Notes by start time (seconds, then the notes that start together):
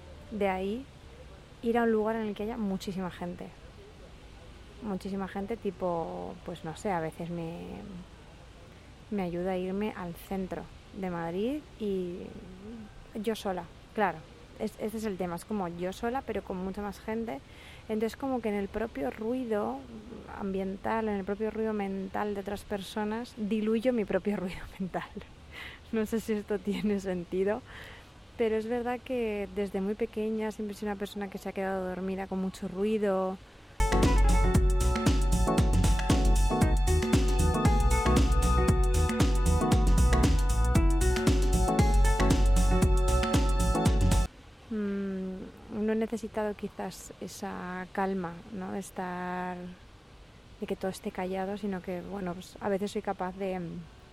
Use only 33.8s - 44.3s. Already playing: A4 C#5 F#5 A5 E6
33.92 F#1 E3 A3 C#4 F#4, finger snap
34.03 B4, kick, snare, closed hi-hat, shaker
34.16 A4, closed hi-hat
34.24 G#4
34.29 snare, open hi-hat, low conga, shaker
34.33 A4
34.44 F#4, low conga
34.55 F#1, kick, closed hi-hat, shaker
34.70 closed hi-hat
34.81 B1, snare, open hi-hat, shaker
34.95 finger snap, high conga
35.06 kick, snare, closed hi-hat, shaker
35.22 closed hi-hat
35.32 A1, open hi-hat, low conga, shaker
35.47 E3 A3 C#4 F#4, closed hi-hat
35.58 kick, snare, closed hi-hat, high conga, shaker
35.73 F#2, snare, closed hi-hat, low conga
35.84 F#1, kick, snare, open hi-hat, shaker
35.99 finger snap
36.09 E3 A3 C#4 F#4, kick, snare, closed hi-hat, shaker
36.25 F#1, closed hi-hat
36.36 F#1, open hi-hat, shaker
36.50 D#3 A3 B3 F#4
36.62 B1 D#4 B4 A5 D#6, kick, closed hi-hat, shaker
36.77 closed hi-hat
36.87 D#2 F#4, open hi-hat, shaker
37.02 finger snap, closed hi-hat, high conga
37.13 kick, snare, closed hi-hat, shaker
37.28 snare, closed hi-hat
37.39 D#2, open hi-hat, low conga, shaker
37.54 D#3 A3 B3 F#4, closed hi-hat
37.65 G#4, kick, closed hi-hat, open hi-hat, high conga
37.80 B1, closed hi-hat
37.91 A4, open hi-hat, shaker
38.05 B1 D#3 A3 B3 F#4, finger snap
38.17 kick, snare, closed hi-hat, shaker
38.32 closed hi-hat
38.42 snare, open hi-hat, low conga, shaker
38.58 F#4, low conga
38.68 B1 B5, kick, closed hi-hat, shaker
38.84 closed hi-hat
38.94 D#2, snare, open hi-hat, shaker
39.09 finger snap, closed hi-hat, high conga
39.20 kick, snare, closed hi-hat, shaker
39.35 closed hi-hat
39.46 D#2, open hi-hat, low conga, shaker
39.61 D#3 A3 B3 F#4, closed hi-hat
39.71 kick, snare, closed hi-hat, high conga, shaker
39.86 F#1, snare, closed hi-hat, low conga
39.98 B1, kick, open hi-hat, shaker
40.12 D#3 A3 B3 F#4, finger snap, closed hi-hat
40.24 D#2, kick, snare, closed hi-hat, shaker
40.39 closed hi-hat
40.49 A1, open hi-hat, shaker
40.65 B1, closed hi-hat
40.75 F#1 E4 C#5 A5 E6, kick, closed hi-hat, shaker
40.90 closed hi-hat
41.01 B1 F#4, open hi-hat, shaker
41.16 finger snap, closed hi-hat, high conga
41.27 kick, snare, closed hi-hat, shaker
41.42 snare, closed hi-hat
41.53 A1, open hi-hat, low conga, shaker
41.68 E3 A3 C#4 F#4, closed hi-hat
41.79 G#4, kick, closed hi-hat, open hi-hat, high conga
41.94 F#1, closed hi-hat
42.04 A4, open hi-hat, shaker
42.19 F#1 E3 A3 C#4 F#4, finger snap
42.31 kick, snare, closed hi-hat, shaker
42.46 closed hi-hat
42.56 snare, open hi-hat, low conga, shaker
42.71 F#4, low conga
42.82 F#1, kick, closed hi-hat, shaker
42.97 closed hi-hat
43.08 B1, snare, open hi-hat, shaker
43.23 finger snap, high conga
43.34 kick, snare, closed hi-hat, shaker
43.49 closed hi-hat
43.60 A1, open hi-hat, low conga, shaker
43.74 E3 A3 C#4 F#4, closed hi-hat
43.86 kick, snare, closed hi-hat, high conga, shaker
44.01 F#2, snare, closed hi-hat, low conga
44.12 F#1, kick, snare, open hi-hat, shaker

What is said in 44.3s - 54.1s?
Mm, no he necesitado quizás esa calma, ¿no? De estar, de que todo esté callado, sino que, bueno, pues a veces soy capaz de